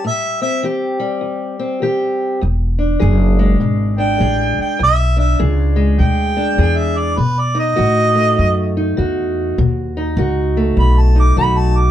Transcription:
Already playing: steel-string acoustic guitar G3
0.05 steel-string acoustic guitar A2, harmonica E5
0.42 steel-string acoustic guitar C4, harmonica E5
0.63 steel-string acoustic guitar E3 G4
1.00 steel-string acoustic guitar G3
1.21 steel-string acoustic guitar E2
1.59 steel-string acoustic guitar C4
1.82 steel-string acoustic guitar E3 G4
2.41 upright bass E1, steel-string acoustic guitar E2
2.79 steel-string acoustic guitar D4
2.99 upright bass F#1, steel-string acoustic guitar E3 G#4
3.39 steel-string acoustic guitar G#3
3.60 upright bass G#1, steel-string acoustic guitar B2
3.98 steel-string acoustic guitar D4, harmonica G5
4.20 upright bass A1, steel-string acoustic guitar E3 G#4
4.58 harmonica G5, muted upright bass stroke
4.79 upright bass B1, steel-string acoustic guitar E2
4.83 harmonica E5
5.17 steel-string acoustic guitar D4, harmonica E5
5.39 upright bass C#2, steel-string acoustic guitar E3 G#4
5.76 steel-string acoustic guitar G#3
5.98 upright bass D2, steel-string acoustic guitar B2, harmonica G5
6.37 steel-string acoustic guitar D4
6.58 upright bass E2, steel-string acoustic guitar E3 G#4
6.77 harmonica E5
6.97 harmonica D5
7.17 steel-string acoustic guitar B2, upright bass B2, harmonica B4
7.40 harmonica D5
7.55 steel-string acoustic guitar D#4
7.59 harmonica D#5
7.76 upright bass A2, steel-string acoustic guitar D#3 F#4
8.15 steel-string acoustic guitar A3
8.36 steel-string acoustic guitar F#2, upright bass F#2
8.77 steel-string acoustic guitar D#4
8.97 upright bass E2, steel-string acoustic guitar D#3 F#4
9.58 upright bass D#2, steel-string acoustic guitar B2
9.97 steel-string acoustic guitar D#4
10.17 upright bass C#2, steel-string acoustic guitar D#3 F#4
10.57 steel-string acoustic guitar A3
10.77 upright bass B1, steel-string acoustic guitar F#2, harmonica B5
10.99 harmonica A5
11.15 steel-string acoustic guitar D#4
11.20 harmonica D6
11.37 upright bass B1, steel-string acoustic guitar D#3 F#4, harmonica B5
11.58 harmonica A5
11.78 harmonica D6

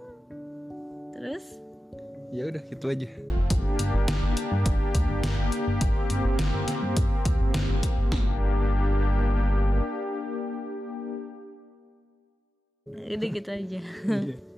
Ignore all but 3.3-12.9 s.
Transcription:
Already playing: analog synth pad A3 C4 F4, downlifter
3.36 analog synth bass F1
3.50 analog synth bass G1, analog synth pad A#3 D4 G4, kick, closed hi-hat
3.79 analog synth bass G1, closed hi-hat
3.94 analog synth bass G1
4.08 analog synth bass G1, snare, closed hi-hat
4.22 analog synth bass G1
4.37 closed hi-hat
4.51 analog synth bass G2
4.66 analog synth bass G1, kick, closed hi-hat
4.95 analog synth bass D2, kick, closed hi-hat
5.09 analog synth bass G1
5.23 analog synth bass G1, snare, closed hi-hat
5.38 analog synth bass G1
5.52 closed hi-hat
5.67 analog synth bass G1
5.81 analog synth bass G1, analog synth pad C4, kick, closed hi-hat
6.10 analog synth bass G1, closed hi-hat
6.24 analog synth bass G1
6.39 analog synth bass G1, snare, closed hi-hat
6.53 analog synth bass G1
6.68 snare, closed hi-hat
6.82 analog synth bass G2
6.97 analog synth bass G1, kick, closed hi-hat
7.25 analog synth bass D2, kick, closed hi-hat
7.40 analog synth bass G1
7.54 analog synth bass G1, snare, closed hi-hat
7.69 analog synth bass G1
7.83 kick, closed hi-hat
7.97 analog synth bass G1
8.12 analog synth bass G1, analog synth pad A#3 D4 G4, kick, snare

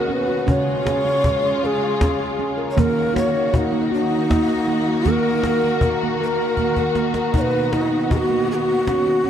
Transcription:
Already playing: handpan B2 F#4, string section D#3 B3 F#4, native american-style wooden flute A#4
0.09 handpan C#4, native american-style wooden flute B4, cajon slap
0.28 handpan F#4
0.47 string section C#3 G#3 F4, handpan C#3 C#4, native american-style wooden flute C#5, cajon bass
0.86 handpan G#4, cajon slap
1.05 handpan C#4
1.24 handpan G#4, cajon bass
1.44 handpan C#4
1.64 handpan G#4, native american-style wooden flute G#4
1.82 cajon slap
2.01 handpan C#4, cajon bass, cajon slap
2.20 handpan G#4
2.39 handpan C#4, cajon slap
2.58 handpan A#4
2.71 native american-style wooden flute C#5
2.77 handpan D#3 A#3, string section D#3 A#3 F#4, native american-style wooden flute A#4, cajon bass
3.14 handpan F#4, native american-style wooden flute C#5, cajon slap
3.34 handpan D#4
3.53 native american-style wooden flute D#4, handpan F#4, cajon bass
3.72 handpan A#3
3.91 native american-style wooden flute D#4, handpan F#4
4.30 handpan A#3, cajon bass, cajon slap
4.48 handpan F#4
4.68 handpan A#3, cajon slap
4.87 handpan F#4
5.06 handpan D#3 A#3, cajon bass, cajon slap
5.10 native american-style wooden flute A#4
5.43 handpan A#4, cajon slap
5.64 handpan A#3
5.81 handpan A#4, cajon bass
6.00 handpan A#3, cajon slap
6.21 handpan A#4, native american-style wooden flute B4
6.28 native american-style wooden flute A#4
6.57 handpan A#3, cajon bass
6.76 handpan A#4, cajon bass
6.95 handpan A#3, cajon slap
7.14 handpan A#4, cajon slap
7.33 handpan B2 D#4, string section B3, cajon bass
7.38 native american-style wooden flute B4 C#5
7.73 native american-style wooden flute D#4, handpan F#4, cajon slap
7.92 handpan D#4
8.11 handpan F#4, native american-style wooden flute G#4, cajon bass
8.17 native american-style wooden flute F#4
8.29 handpan A#3
8.48 handpan F#4, native american-style wooden flute G#4
8.55 native american-style wooden flute F#4
8.69 cajon slap
8.87 handpan C#4, cajon slap
9.06 handpan F#4
9.24 handpan C#4

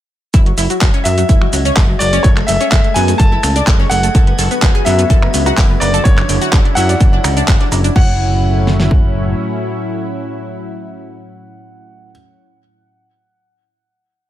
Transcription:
0.34 analog synth bass F#1, synth texture G#3 G#6, synth pluck E4, kick, closed hi-hat, shaker
0.46 synth pluck F#3, closed hi-hat
0.58 analog synth bass F#1, synth pluck E4, closed hi-hat, open hi-hat, shaker
0.70 synth pluck F#3, closed hi-hat, shaker
0.81 analog synth bass F#1, kick, snare, clap, closed hi-hat, shaker
0.94 synth pluck C#4, closed hi-hat
1.04 analog synth bass F#2, synth pluck F#3, grand piano E5, closed hi-hat, open hi-hat, shaker
1.18 synth pluck F#3, closed hi-hat, shaker
1.29 analog synth bass F#1, synth pluck E4, kick, closed hi-hat, shaker
1.42 synth pluck F#3, finger snap
1.53 analog synth bass C#2, synth pluck F#3, closed hi-hat, open hi-hat, shaker
1.65 synth pluck C#4, closed hi-hat, shaker
1.77 analog synth bass F#1, synth pluck F#3, kick, snare, clap, closed hi-hat, open hi-hat, shaker
1.89 synth pluck F#3
1.99 analog synth bass F#1, synth pluck F#3, grand piano D5, closed hi-hat, open hi-hat, shaker
2.13 synth pluck C#4, closed hi-hat, shaker
2.23 analog synth bass F#1, synth pluck A3, grand piano C#5, kick, closed hi-hat, shaker
2.37 synth pluck A3, finger snap, clap, closed hi-hat
2.47 analog synth bass F#1, synth pluck A3, grand piano E5, closed hi-hat, open hi-hat, shaker
2.61 synth pluck C#4, closed hi-hat, shaker
2.70 analog synth bass F#1, synth pluck A3, grand piano E5, kick, snare, clap, closed hi-hat, shaker
2.84 synth pluck A3, closed hi-hat
2.94 analog synth bass F#2, synth pluck B3, grand piano G#5, closed hi-hat, open hi-hat, shaker
3.08 synth pluck A3, snare, closed hi-hat, shaker
3.18 analog synth bass F#1, synth pluck A3, grand piano A5, kick, closed hi-hat, shaker
3.32 synth pluck E4
3.43 analog synth bass C#2, synth pluck A3, finger snap, snare, closed hi-hat, open hi-hat, shaker
3.56 synth pluck D4, closed hi-hat, shaker
3.67 analog synth bass F#1, synth pluck A3, kick, snare, clap, closed hi-hat, shaker
3.80 synth pluck C#4, snare
3.90 analog synth bass F#1, synth pluck A3, grand piano F#5, closed hi-hat, open hi-hat, shaker
4.03 synth pluck A3, closed hi-hat, shaker
4.15 analog synth bass F#1, analog synth pad D3 F#3 B3 F#4, synth pluck A4, kick, closed hi-hat, shaker
4.27 synth pluck B3, closed hi-hat
4.39 analog synth bass F#1, synth pluck A4, closed hi-hat, open hi-hat, shaker
4.51 synth pluck B3, closed hi-hat, shaker
4.62 analog synth bass F#1, synth pluck B3, kick, snare, clap, closed hi-hat, shaker
4.75 synth pluck G#4, closed hi-hat
4.85 analog synth bass F#2, synth pluck B3, grand piano E5, closed hi-hat, open hi-hat, shaker
4.99 synth pluck B3, closed hi-hat, shaker
5.10 analog synth bass F#1, synth pluck A4, kick, closed hi-hat, shaker
5.22 synth pluck B3, finger snap, cowbell
5.34 analog synth bass C#2, synth pluck B3, closed hi-hat, open hi-hat, shaker
5.46 synth pluck F#4, closed hi-hat, cowbell, shaker
5.58 analog synth bass F#1, synth pluck B3, kick, snare, clap, closed hi-hat, open hi-hat, shaker
5.70 synth pluck B3
5.80 analog synth bass F#1, synth pluck B3, grand piano D5, closed hi-hat, open hi-hat, cowbell, shaker
5.94 synth pluck A4, closed hi-hat, shaker
6.04 analog synth bass F#1, analog synth pad F#3 C#4 E4, synth pluck D4, grand piano C#5, kick, closed hi-hat, shaker
6.18 synth pluck D4, finger snap, clap, closed hi-hat
6.29 analog synth bass F#1, synth pluck D4, closed hi-hat, open hi-hat, shaker
6.42 synth pluck F#4, closed hi-hat, shaker
6.53 analog synth bass F#1, synth pluck D4, kick, snare, clap, closed hi-hat, shaker
6.65 synth pluck D4, closed hi-hat
6.75 analog synth bass F#2, synth pluck E4, grand piano F#5, closed hi-hat, open hi-hat, shaker
6.89 synth pluck D4, snare, closed hi-hat, shaker
7.00 analog synth bass F#1, synth pluck D4, kick, closed hi-hat, shaker
7.13 synth pluck D4
7.24 analog synth bass C#2, synth pluck D4, finger snap, snare, closed hi-hat, open hi-hat, cowbell, shaker
7.37 synth pluck D4, closed hi-hat, shaker
7.48 analog synth bass F#1, kick, snare, clap, closed hi-hat, shaker
7.61 synth pluck D4, snare, closed hi-hat
7.72 analog synth bass F#1, synth pluck D4, closed hi-hat, open hi-hat, cowbell, shaker
7.84 synth pluck D4, closed hi-hat, shaker
7.96 analog synth bass F#1, analog synth pad A2 F#3 C#4 E4, synth pluck C#4, grand piano F#5, kick, crash
8.67 snare
8.80 snare
8.91 kick

